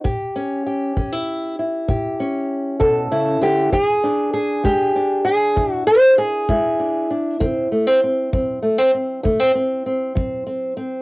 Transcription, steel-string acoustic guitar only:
0.04 0.60 A2 medium
0.04 0.65 G4 medium
0.36 0.96 C#4 soft
0.66 1.88 G4 soft
0.97 1.52 E3 medium
0.97 1.12 C#4 soft
1.12 1.58 E4 soft
1.59 3.10 E4 soft
1.88 2.44 A2 medium
1.88 2.79 G4 soft
2.20 3.69 C#4 medium
2.80 3.11 B2 medium
2.80 3.42 A4 medium
3.11 3.41 C#3 medium
3.11 3.73 E4 medium
3.41 3.72 D3 medium
3.41 3.73 G4 medium
3.72 4.28 E3 medium
3.72 4.32 G#4 loud
4.04 4.95 D4 soft
4.34 5.23 G#4 medium
4.63 5.19 G#3 medium
4.63 5.26 G4 loud
4.96 6.78 D4 soft
5.25 5.73 G#4 loud
5.56 6.12 E3 medium
5.56 6.49 E4 soft
5.73 5.86 F#4 loud
5.87 6.18 C5 loud
6.18 7.10 G#4 loud
6.49 7.04 G#3 medium
6.49 11.02 E4 medium
6.80 7.09 D4 soft
7.10 7.37 D4 soft
7.40 7.96 D3 medium
7.40 7.71 C4 medium
7.72 7.87 A3 medium
7.87 8.02 C4 soft
8.04 8.32 C4 soft
8.33 8.88 F#3 medium
8.33 8.62 C4 soft
8.62 8.78 A3 soft
8.78 8.93 C4 soft
8.94 9.23 C4 soft
9.23 9.79 D3 medium
9.23 9.40 A3 soft
9.40 9.54 C4 soft
9.55 9.85 C4 medium
9.86 10.15 C4 soft
10.15 10.71 F#3 medium
10.15 10.45 C4 soft
10.47 10.76 C4 soft
10.77 11.02 C4 medium

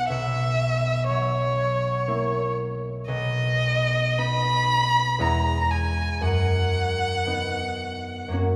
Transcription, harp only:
0.00 1.08 F#3 soft
0.00 0.14 B3 soft
0.00 0.14 D#4 soft
0.10 3.07 B1 soft
1.10 5.00 F#3 soft
2.08 3.12 A#3 soft
2.08 3.13 E4 soft
3.08 5.24 B1 soft
4.18 5.18 B3 soft
4.18 5.24 D#4 soft
5.18 6.26 E2 soft
5.18 6.26 G#3 soft
5.18 5.23 B3 soft
5.18 6.26 E4 soft
6.21 8.28 F#2 soft
7.26 8.36 B3 soft
7.26 8.36 D#4 soft
8.28 8.55 F#2 soft
8.28 8.55 A#3 soft
8.32 8.36 C#4 soft
8.32 8.35 F#4 soft
8.32 8.39 F#4 soft

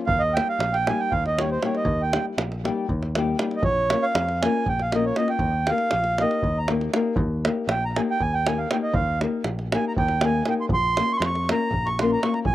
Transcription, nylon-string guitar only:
0.36 0.56 G3 soft
0.36 0.56 A#3 medium
0.36 0.57 D#4 soft
0.36 0.57 G4 medium
0.89 1.08 G3 medium
0.89 1.09 A#3 medium
0.89 1.09 D#4 medium
0.89 1.09 G4 medium
1.38 1.58 G3 medium
1.38 1.58 A#3 medium
1.38 1.58 D#4 medium
1.38 1.59 G4 medium
1.63 1.82 G3 medium
1.63 1.82 A#3 medium
1.63 1.83 D#4 medium
1.63 1.83 G4 medium
2.13 2.33 G3 soft
2.13 2.34 A#3 soft
2.13 2.34 D#4 soft
2.13 2.34 G4 medium
2.64 2.85 G3 medium
2.64 2.85 A#3 medium
2.64 2.85 D#4 medium
2.64 2.85 G4 medium
3.16 3.36 G3 medium
3.16 3.36 A#3 medium
3.16 3.36 D#4 medium
3.16 3.36 G4 loud
3.40 3.60 G3 medium
3.40 3.60 A#3 medium
3.40 3.60 D#4 medium
3.40 3.61 G4 medium
3.92 4.12 A#3 medium
3.92 4.12 C#4 soft
3.92 4.12 F4 medium
3.92 4.12 A#4 medium
4.43 4.63 A#3 medium
4.43 4.63 C#4 medium
4.43 4.64 F4 medium
4.43 4.64 A#4 medium
4.94 5.13 A#3 medium
4.94 5.14 C#4 medium
4.94 5.14 F4 medium
4.94 5.14 A#4 medium
5.17 5.37 A#3 medium
5.17 5.38 C#4 medium
5.17 5.38 F4 medium
5.17 5.38 A#4 medium
5.69 5.88 A#3 medium
5.69 5.89 D#4 soft
5.69 5.89 G4 soft
5.69 5.90 A#4 medium
6.20 6.40 A#3 medium
6.20 6.41 D#4 medium
6.20 6.40 G4 medium
6.20 6.41 A#4 medium
6.69 6.89 A#3 medium
6.69 6.90 D#4 medium
6.69 6.90 G4 medium
6.69 6.90 A#4 medium
6.94 7.13 A#3 medium
6.94 7.13 D#4 medium
6.94 7.13 G4 medium
6.94 7.14 A#4 medium
7.45 7.65 A#3 medium
7.45 7.65 D#4 medium
7.45 7.65 G4 medium
7.45 7.66 A#4 medium
7.97 8.16 A#3 medium
7.97 8.17 D#4 medium
7.97 8.17 G4 medium
7.97 8.17 A#4 medium
8.47 8.66 A#3 medium
8.47 8.66 D#4 medium
8.47 8.66 G4 medium
8.47 8.67 A#4 medium
8.71 8.90 A#3 medium
8.71 8.91 D#4 medium
8.71 8.91 G4 medium
8.71 8.91 A#4 medium
9.21 9.41 A#3 medium
9.21 9.42 D#4 medium
9.21 9.42 G4 soft
9.21 9.42 A#4 medium
9.73 9.93 A#3 medium
9.73 9.93 D#4 medium
9.73 9.93 G4 medium
9.73 9.94 A#4 medium
10.23 10.42 A#3 medium
10.23 10.42 D#4 medium
10.23 10.42 G4 medium
10.23 10.43 A#4 medium
10.47 10.66 A#3 medium
10.47 10.66 D#4 medium
10.47 10.66 G4 medium
10.47 10.66 A#4 medium
10.98 11.17 A#3 soft
10.98 11.17 C#4 soft
10.98 11.18 F4 medium
10.98 11.18 A#4 medium
11.49 11.68 A#3 medium
11.49 11.69 C#4 medium
11.49 11.69 F4 medium
11.49 11.70 A#4 medium
12.01 12.19 A#3 medium
12.01 12.19 C#4 medium
12.01 12.20 F4 medium
12.01 12.20 A#4 medium
12.24 12.42 A#3 medium
12.24 12.42 C#4 soft
12.24 12.42 F4 medium
12.24 12.43 A#4 medium

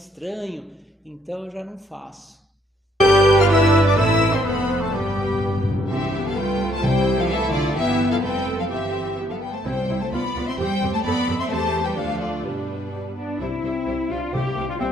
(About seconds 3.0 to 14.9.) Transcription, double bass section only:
3.04 3.95 G1 medium
3.96 4.44 A1 medium
4.44 4.92 F1 medium
4.92 5.69 G1 medium
5.89 7.71 C2 medium
7.75 8.19 G1 medium
8.22 8.69 F1 medium
8.70 9.45 G1 medium
9.64 9.72 C2 medium
9.88 9.96 C2 medium
10.11 10.19 D2 medium
10.35 10.43 D2 medium
10.58 10.66 E2 medium
10.82 10.90 E2 medium
11.04 11.12 F2 medium
11.27 11.35 F2 medium
11.50 11.94 E2 medium
11.97 12.44 D2 medium
12.44 13.20 G2 soft
13.39 13.47 C2 soft
13.64 13.72 C2 soft
13.86 13.94 C2 soft
14.11 14.19 C2 soft
14.33 14.41 C2 medium
14.56 14.64 C2 medium
14.80 14.88 C2 medium

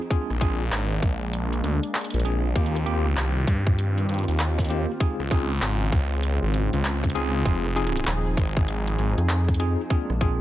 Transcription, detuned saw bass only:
0.30 0.70 A#1 medium
0.72 1.01 G#1 loud
1.02 1.62 A#1 loud
1.64 1.80 D2 medium
2.14 2.54 A#1 medium
2.56 2.98 D#2 loud
2.98 3.15 D2 loud
3.17 3.46 C2 loud
3.47 4.07 G2 loud
4.09 4.25 G2 medium
4.28 4.86 D#2 medium
5.20 5.60 C#2 loud
5.62 5.91 G#1 medium
5.92 6.39 C#2 loud
6.42 6.70 G#1 medium
6.73 7.13 C#2 loud
7.15 7.44 C#2 loud
7.45 8.05 F1 loud
8.37 8.97 G#1 loud
8.98 9.15 G#1 loud

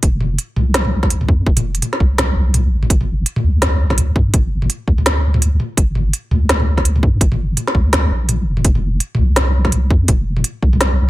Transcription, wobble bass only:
0.03 0.38 F1 medium
0.56 1.30 C2 loud
1.29 1.45 F2 medium
1.47 1.81 F1 medium
2.00 2.35 C2 loud
2.36 2.74 C2 medium
2.72 2.89 A1 medium
2.90 3.25 G1 loud
3.44 4.17 D2 loud
4.16 4.33 G2 loud
4.34 4.69 G1 medium
4.88 5.59 D2 loud
5.77 6.12 G1 loud
6.31 7.04 D2 loud
7.03 7.20 G2 loud
7.21 7.56 G1 loud
7.75 8.10 D2 loud
8.11 8.48 A#1 loud
8.47 8.64 F1 medium
8.65 9.00 F1 loud
9.19 9.92 C2 loud
9.90 10.07 F2 loud
10.08 10.44 F1 medium
10.63 11.09 C2 loud

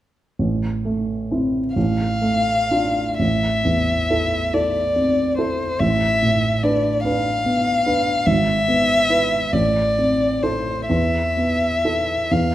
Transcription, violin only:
1.76 3.15 F5 medium
3.20 4.55 E5 medium
4.54 5.37 D5 soft
5.38 5.81 C5 soft
5.80 6.65 E5 medium
6.63 7.04 D5 soft
7.04 8.28 F5 medium
8.27 9.54 E5 medium
9.53 10.44 D5 medium
10.43 10.88 C5 soft
10.89 12.33 E5 medium
12.32 12.55 F5 medium

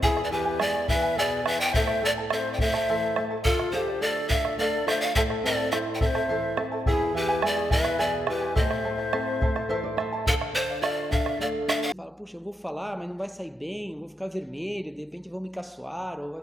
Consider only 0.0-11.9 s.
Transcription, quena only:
0.03 0.23 E4 medium
0.25 0.32 B4 soft
0.31 0.61 G4 medium
0.59 0.88 G#4 medium
0.89 1.18 B4 medium
1.16 1.21 A4 medium
1.20 1.44 G#4 medium
1.45 1.61 B4 medium
1.59 1.74 D5 medium
1.73 2.02 C5 medium
2.02 2.09 A4 medium
2.31 2.51 C5 medium
2.31 2.36 D5 medium
2.52 2.60 D5 medium
2.60 3.24 C5 medium
2.60 2.64 D5 medium
3.45 3.75 F4 medium
3.74 3.79 G#4 medium
3.78 4.04 G4 medium
4.02 4.31 A4 medium
4.31 4.59 A4 medium
4.60 4.86 A4 medium
4.60 4.64 B4 medium
4.88 5.02 C5 medium
5.01 5.15 D5 medium
5.16 5.22 C5 medium
5.45 5.71 A4 medium
5.74 5.80 C5 medium
5.94 6.02 D5 medium
6.02 6.07 D5 medium
6.06 6.65 C5 medium
6.87 7.13 E4 medium
7.15 7.45 G4 medium
7.43 7.49 A4 medium
7.48 7.74 G#4 medium
7.72 8.02 B4 medium
8.00 8.05 A4 medium
8.04 8.27 G#4 medium
8.28 8.54 G4 medium
8.56 9.94 C5 medium

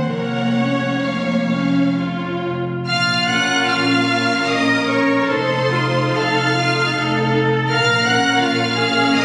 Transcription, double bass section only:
0.10 2.62 F1 soft
2.87 3.59 A#1 medium
3.68 4.38 A#1 medium
4.48 5.19 A#1 medium
5.29 6.06 F1 medium
6.17 6.86 F1 medium
6.95 7.61 F1 medium
7.70 8.34 A#1 medium
8.42 9.07 A#1 medium
9.17 9.24 A#1 medium

